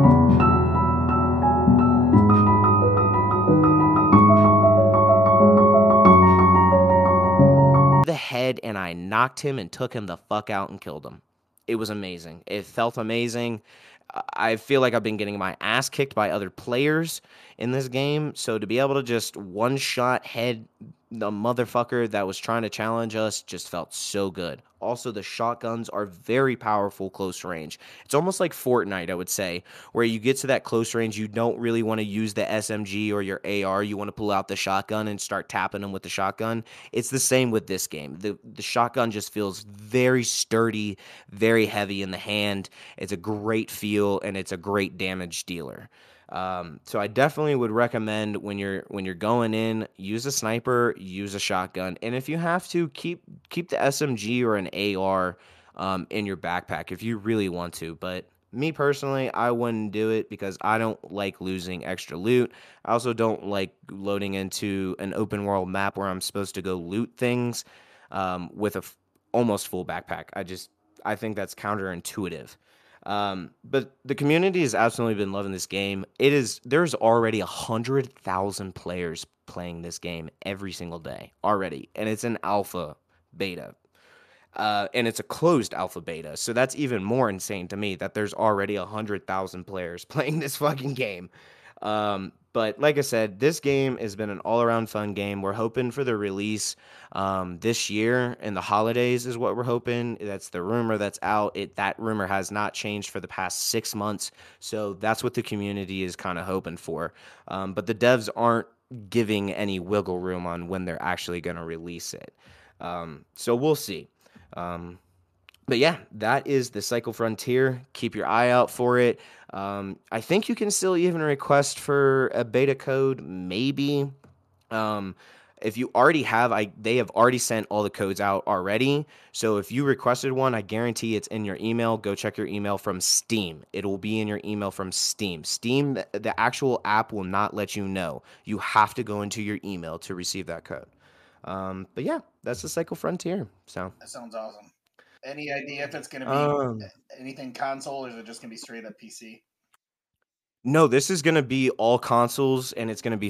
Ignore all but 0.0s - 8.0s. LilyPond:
<<
  \new Staff \with { instrumentName = "Upright piano" } { \time 3/4 \key gis \minor \tempo 4 = 90 << { r8 e'''8. r4. r16 | r16 dis'''8 r2 r16 | cis'''8 r2 r8 | cis'''8 r2 r8 | } \\ { b''8. r16 b''8 e'''8 gis''8 e'''8 | b''8 b''16 dis'''16 b'16 dis'''16 b''16 dis'''16 b'16 dis'''16 b''16 dis'''16 | r16 e''16 cis'''16 e''16 cis''16 cis'''16 e''16 cis'''16 cis''16 cis'''16 e''16 cis'''16 | r16 ais''16 cis'''16 ais''16 cis''16 ais''16 cis'''16 ais''16 cis''16 ais''16 cis'''16 ais''16 | } >> }
  \new Staff \with { instrumentName = "Upright piano" } { \clef bass \time 3/4 \key gis \minor \tuplet 3/2 { e,8 b,4 } r4 \tuplet 3/2 { r8 b,4 } | gis,2 dis4 | gis,2 gis4 | fis,2 cis4 | }
>>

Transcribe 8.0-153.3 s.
the head and I knocked him and took him the fuck out and killed him. It was amazing. It felt amazing. I feel like I've been getting my ass kicked by other players in this game. So to be able to just one shot head the motherfucker that was trying to challenge us just felt so good. Also, the shotguns are very powerful close range. It's almost like Fortnite, I would say, where you get to that close range, you don't really want to use the SMG or your AR. You want to pull out the shotgun and start tapping them with the shotgun. It's the same with this game. The the shotgun just feels very sturdy, very heavy in the hand. It's a great feel and it's a great damage dealer. Um, so I definitely would recommend when you're when you're going in, use a sniper, use a shotgun, and if you have to, keep keep the SMG or an AR um, in your backpack if you really want to. But me personally, I wouldn't do it because I don't like losing extra loot. I also don't like loading into an open world map where I'm supposed to go loot things um, with a f- almost full backpack. I just I think that's counterintuitive. Um, but the community has absolutely been loving this game. It is there's already a hundred thousand players playing this game every single day already, and it's an alpha beta. Uh, and it's a closed alpha beta, so that's even more insane to me that there's already a hundred thousand players playing this fucking game. Um, but like I said, this game has been an all around fun game. We're hoping for the release um, this year in the holidays is what we're hoping. That's the rumor that's out. It that rumor has not changed for the past six months, so that's what the community is kind of hoping for. Um, but the devs aren't giving any wiggle room on when they're actually going to release it. Um, so we'll see. Um, but yeah, that is the Cycle Frontier. Keep your eye out for it. Um, I think you can still even request for a beta code, maybe. Um, if you already have, I they have already sent all the codes out already. So if you requested one, I guarantee it's in your email. Go check your email from Steam. It will be in your email from Steam. Steam, the actual app, will not let you know. You have to go into your email to receive that code. Um, but yeah, that's the Cycle Frontier. So That sounds awesome. Any idea if it's going to be um, anything console or is it just going to be straight up PC? No, this is gonna be all consoles and it's gonna be